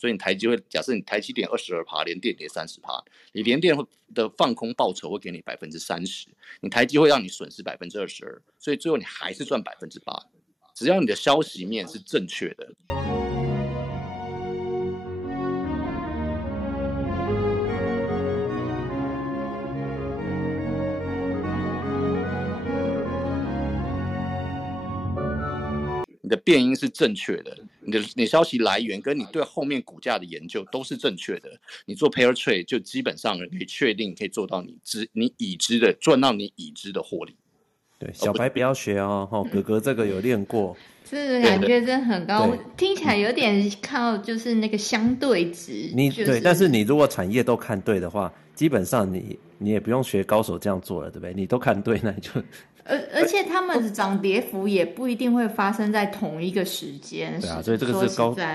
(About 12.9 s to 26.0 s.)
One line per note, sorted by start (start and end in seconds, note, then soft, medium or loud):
12.90 13.00 F2 medium
12.90 13.28 C#3 soft
12.90 13.02 G#3 soft
12.90 13.43 A#3 soft
12.90 13.07 C#4 soft
12.90 13.07 G#4 soft
12.90 13.01 C#5 soft
12.90 13.07 C#5 medium
12.98 16.43 C#4 soft
12.98 13.08 G#5 medium
13.02 13.42 C#5 soft
13.07 13.41 C#2 medium
13.07 13.42 C#2 medium
13.07 13.26 A#3 soft
13.07 13.26 F#4 soft
13.07 13.48 A#4 medium
13.07 13.38 F#5 medium
13.27 13.84 C#3 soft
13.27 13.48 A#3 soft
13.27 13.48 F#4 soft
13.34 13.86 B3 soft
13.39 13.89 F4 soft
13.39 13.50 F5 medium
13.43 13.85 C#5 soft
13.47 13.84 C#2 medium
13.47 13.85 C#2 soft
13.47 13.68 B3 soft
13.47 13.68 F4 soft
13.47 13.91 B4 soft
13.47 13.81 D#5 medium
13.69 13.91 B3 soft
13.69 13.91 F4 soft
13.73 15.05 F#2 soft
13.78 15.09 A#3 soft
13.82 15.14 F#4 soft
13.82 13.92 F5 soft
13.87 15.18 C#5 soft
13.91 14.28 F#1 soft
13.91 14.29 F#2 soft
13.91 15.02 A#4 soft
13.91 15.00 F#5 medium
14.14 14.57 A#3 soft
14.14 14.57 F#4 soft
14.35 14.72 F#1 soft
14.35 14.73 F#2 soft
14.58 15.01 A#3 soft
14.58 15.01 F#4 soft
14.80 15.17 F#1 soft
14.80 15.17 F#2 soft
15.02 15.23 A#3 soft
15.02 15.23 F#4 soft
15.06 16.28 F#2 soft
15.10 16.41 A#3 soft
15.15 16.44 F#4 soft
15.19 16.01 C#4 medium
15.19 16.41 C#5 soft
15.23 15.62 F#1 medium
15.23 15.63 F#2 medium
15.23 15.62 F#4 medium
15.23 15.63 F#4 medium
15.23 15.67 F#4 medium
15.64 15.85 D#2 medium
15.64 15.86 D#4 medium
15.64 15.85 D#4 medium
15.64 15.74 D#4 medium
15.64 15.85 D#4 medium
15.85 16.06 F1 medium
15.85 16.06 F2 medium
15.85 16.06 F4 medium
15.85 16.07 F4 medium
15.85 15.94 F4 medium
15.85 16.06 F4 medium
16.05 16.45 D#2 medium
16.05 16.46 D#2 medium
16.05 16.46 A#3 soft
16.05 16.45 D#4 medium
16.05 16.46 D#4 medium
16.05 16.48 D#4 medium
16.05 16.47 D#4 medium
16.29 17.48 F#2 soft
16.33 17.62 B3 soft
16.38 17.64 F4 soft
16.42 17.06 C#2 medium
16.42 17.03 F#2 medium
16.42 17.25 C#4 medium
16.42 17.62 C#5 soft
16.46 17.07 C#4 medium
16.46 17.06 C#4 medium
17.06 17.27 F1 medium
17.06 17.27 F2 medium
17.06 17.27 F4 medium
17.06 17.30 F4 medium
17.06 17.27 F4 medium
17.26 17.66 G#1 medium
17.26 17.67 G#2 medium
17.26 17.66 B3 medium
17.26 17.67 G#4 medium
17.26 17.68 G#4 medium
17.50 18.41 F#2 soft
17.54 18.43 A#3 soft
17.59 18.38 F#4 soft
17.63 18.03 F#1 medium
17.63 18.48 C#5 soft
17.63 17.76 F#5 medium
17.67 18.03 F#2 medium
17.67 18.24 F#2 medium
17.67 18.07 A#3 medium
17.67 17.77 A#3 medium
17.67 18.07 A#4 medium
17.67 17.77 C#6 soft
17.77 17.88 C#4 soft
17.77 17.87 C#5 soft
17.77 17.88 A#5 soft
17.86 17.98 A#3 soft
17.86 17.97 F#5 soft
17.86 17.98 C#6 soft
17.96 18.08 C#4 soft
17.96 18.07 C#5 soft
17.96 18.08 A#5 soft
18.06 18.43 F#1 medium
18.06 18.44 F#2 medium
18.06 18.18 A#3 soft
18.06 18.49 C#4 medium
18.06 18.48 G#4 medium
18.06 18.16 F#5 soft
18.06 18.18 C#6 soft
18.16 18.28 C#4 soft
18.16 18.27 C#5 soft
18.16 18.28 A#5 soft
18.28 18.83 B2 soft
18.28 18.38 A#3 soft
18.28 18.38 F#5 soft
18.28 18.38 C#6 soft
18.35 18.85 B3 soft
18.35 18.48 C#4 soft
18.35 18.48 C#5 soft
18.35 18.49 A#5 soft
18.39 18.87 F#4 soft
18.44 18.85 B1 medium
18.44 18.89 D#4 medium
18.44 18.58 F#4 soft
18.44 18.90 D#5 soft
18.48 18.85 B2 medium
18.48 18.68 F#4 medium
18.48 18.58 F#5 soft
18.48 18.58 D#6 soft
18.58 18.69 D#4 soft
18.58 18.69 D#5 soft
18.58 18.69 B5 soft
18.68 20.10 C#3 soft
18.68 18.88 D#4 medium
18.68 18.79 F#4 soft
18.68 18.80 F#5 soft
18.68 18.79 D#6 soft
18.76 20.13 G#3 soft
18.76 18.90 D#4 soft
18.76 18.90 D#5 soft
18.76 18.90 B5 soft
18.81 20.08 C#4 soft
18.85 19.77 F4 medium
18.85 20.12 C#5 soft
18.89 19.28 C#2 soft
18.89 19.28 C#3 soft
18.89 19.95 C#4 soft
18.89 19.00 F4 soft
18.89 19.00 C#5 soft
18.89 19.00 F5 soft
19.00 19.11 C#4 soft
19.00 19.12 F5 soft
19.00 19.11 G#5 soft
19.10 19.22 F4 soft
19.10 19.23 C#5 soft
19.10 19.22 F5 soft
19.21 19.32 C#4 soft
19.21 19.33 F5 soft
19.21 19.33 G#5 soft
19.32 19.71 C#2 soft
19.32 19.71 C#3 soft
19.32 19.43 F4 soft
19.32 19.43 C#5 soft
19.32 19.43 F5 soft
19.42 19.54 C#4 soft
19.42 19.55 F5 soft
19.42 19.55 G#5 soft
19.54 19.65 F4 soft
19.54 19.65 C#5 soft
19.54 19.65 F5 soft
19.65 19.76 C#4 soft
19.65 19.76 F5 soft
19.65 19.76 G#5 soft
19.75 20.13 C#2 soft
19.75 20.13 C#3 soft
19.75 19.85 F4 soft
19.75 19.98 A#4 medium
19.75 19.86 C#5 soft
19.75 19.85 F5 soft
19.84 19.97 C#4 soft
19.84 19.97 F5 soft
19.84 19.96 G#5 soft
19.96 20.08 F4 soft
19.96 20.17 G#4 medium
19.96 20.07 C#5 soft
19.96 20.07 F5 soft
20.00 21.23 F#2 soft
20.04 21.37 A#3 soft
20.04 20.18 C#4 soft
20.04 20.17 F5 soft
20.04 20.17 G#5 soft
20.09 21.40 C#4 soft
20.13 21.42 C#5 soft
20.13 20.27 C#5 soft
20.13 20.27 A#5 soft
20.18 20.55 F#1 medium
20.18 20.55 F#2 soft
20.18 20.28 A#3 soft
20.18 20.97 D#4 medium
20.18 20.60 A#4 medium
20.28 20.39 C#4 soft
20.28 20.38 A#4 soft
20.28 20.39 F#5 soft
20.38 20.49 A#3 soft
20.38 20.49 C#5 soft
20.38 20.49 A#5 soft
20.48 20.60 C#4 soft
20.48 20.59 A#4 soft
20.48 20.60 F#5 soft
20.59 20.96 F#1 medium
20.59 20.96 F#2 medium
20.59 20.69 A#3 soft
20.59 20.99 C#5 medium
20.59 20.69 C#5 soft
20.59 20.69 A#5 soft
20.69 20.80 C#4 soft
20.69 20.80 A#4 soft
20.69 20.80 F#5 soft
20.79 20.91 A#3 soft
20.79 20.91 C#5 soft
20.79 20.90 A#5 soft
20.90 21.02 C#4 soft
20.90 21.01 A#4 soft
20.90 21.01 F#5 soft
21.00 21.37 F#1 medium
21.00 21.37 F#2 soft
21.00 21.11 A#3 soft
21.00 21.43 C#4 soft
21.00 21.31 A#4 medium
21.00 21.11 C#5 soft
21.00 21.11 A#5 soft
21.12 21.22 C#4 soft
21.12 21.22 A#4 soft
21.12 21.22 F#5 soft
21.21 22.57 F#2 soft
21.21 21.33 A#3 soft
21.21 21.32 C#5 soft
21.21 21.32 A#5 soft
21.29 22.49 G#3 soft
21.29 21.43 C#4 soft
21.29 21.41 F#5 soft
21.33 22.62 D#4 soft
21.33 21.42 G#4 medium
21.33 21.43 A#4 soft
21.37 22.58 B4 soft
21.42 21.78 F#1 medium
21.42 21.79 F#2 medium
21.42 21.52 G#3 soft
21.42 21.83 D#4 medium
21.42 21.84 F#4 medium
21.42 21.52 D#5 soft
21.42 21.52 F#5 medium
21.53 21.63 B3 soft
21.53 21.63 F#5 medium
21.53 21.63 G#5 soft
21.63 21.73 G#3 soft
21.63 21.73 D#5 soft
21.63 21.74 F#5 soft
21.73 21.84 B3 soft
21.73 21.83 F#5 soft
21.73 21.84 G#5 soft
21.82 22.19 F#1 medium
21.82 22.19 F#2 medium
21.82 21.93 G#3 soft
21.82 22.23 C#4 medium
21.82 22.16 G#4 medium
21.82 21.93 D#5 soft
21.82 21.93 F#5 soft
21.93 22.04 B3 soft
21.93 22.04 F#5 soft
21.93 22.04 G#5 soft
22.03 22.14 G#3 soft
22.03 22.14 D#5 soft
22.03 22.14 F#5 soft
22.14 22.24 B3 soft
22.14 22.24 A#4 medium
22.14 22.25 F#5 soft
22.14 22.24 G#5 soft
22.23 22.59 F#1 medium
22.23 22.59 F#2 medium
22.23 22.34 G#3 soft
22.23 22.64 B3 medium
22.23 22.44 B4 medium
22.23 22.34 D#5 medium
22.23 22.34 F#5 soft
22.34 22.44 B3 soft
22.34 22.45 F#5 soft
22.34 22.44 G#5 soft
22.44 23.38 F2 soft
22.44 22.55 G#3 soft
22.44 22.55 D#5 soft
22.44 22.54 F#5 soft
22.51 23.31 G#3 soft
22.51 22.64 F#5 soft
22.51 22.63 G#5 soft
22.55 22.64 B3 soft
22.55 25.14 C#4 soft
22.60 23.45 B4 soft
22.64 23.41 F1 medium
22.64 23.41 F2 medium
22.64 23.02 B3 medium
22.64 23.03 C#4 medium
22.64 22.97 A#4 medium
22.64 23.02 C#5 medium
22.64 23.02 G#5 medium
22.96 23.04 G#4 medium
23.04 23.45 B3 medium
23.04 23.44 C#4 medium
23.04 23.24 F4 medium
23.04 23.25 C#5 soft
23.04 23.44 G#5 medium
23.25 23.80 C#3 soft
23.25 23.47 C#4 medium
23.25 23.46 D#5 soft
23.32 23.83 G#3 soft
23.36 23.85 F4 soft
23.41 23.82 C#5 soft
23.45 23.87 C#2 soft
23.45 23.87 B3 medium
23.45 23.88 C#4 soft
23.45 23.80 D#4 medium
23.45 23.89 F5 soft
23.45 23.87 G#5 soft
23.70 25.10 F#2 soft
23.74 25.12 A#3 soft
23.78 23.89 F4 medium
23.78 25.37 F#4 soft
23.83 25.16 C#5 soft
23.87 24.96 F#1 soft
23.87 24.96 F#2 soft
23.87 24.96 A#3 soft
23.87 24.95 C#4 soft
23.87 24.74 F#4 medium
23.87 24.97 F#5 soft
23.87 24.96 A#5 soft
24.04 24.09 F#2 soft
24.11 24.17 F#2 soft
24.18 24.25 F#2 soft
24.26 24.33 F#2 soft
24.34 24.41 F#2 soft
24.42 24.49 F#2 soft
24.50 24.56 F#2 soft
24.58 24.64 F#2 soft
24.65 24.71 F#2 soft
24.72 24.80 F#2 medium
24.72 25.14 C#6 medium
24.81 24.88 F#2 soft
24.89 24.95 F#2 medium
24.97 25.03 F#2 medium
25.04 25.12 F#2 medium
25.16 25.54 D2 medium
25.16 26.04 D3 soft
25.16 25.31 F#3 soft
25.16 25.32 A3 soft
25.16 25.32 F#4 soft
25.16 26.04 D5 medium
25.16 25.32 D5 soft
25.16 25.38 F#6 medium
25.27 26.04 A3 soft
25.37 26.04 F#4 soft
25.37 25.80 F#4 soft
25.37 25.79 F#5 soft
25.37 25.79 A5 soft
25.37 25.60 E6 medium
25.49 26.04 D5 soft
25.59 25.96 D2 medium
25.59 25.97 D2 medium
25.59 26.00 A4 soft
25.59 25.81 D6 medium
25.69 25.90 F#5 soft
25.80 26.04 F#4 soft
25.80 26.04 F#5 soft
25.80 26.04 A5 soft
25.80 26.02 B5 medium
25.80 26.04 D6 soft
25.91 26.04 F#5 soft
26.01 26.04 D2 medium